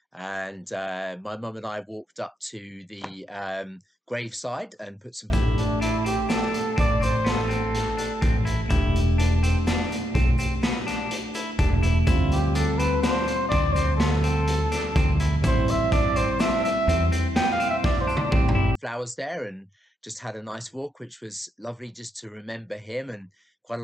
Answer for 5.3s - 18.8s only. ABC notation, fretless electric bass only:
X:1
M:7/4
L:1/8
Q:1/4=125
K:Am
V:1 name="Fretless electric bass" clef=bass
A,,,4 z2 A,,, A,,,4 z A,,,2 | E,,,4 z2 B,,, z4 z E,,,2 | D,,4 z2 D,, D,,4 z D,,2 | A,,,4 z2 E,, z4 z A,,, G,,, |]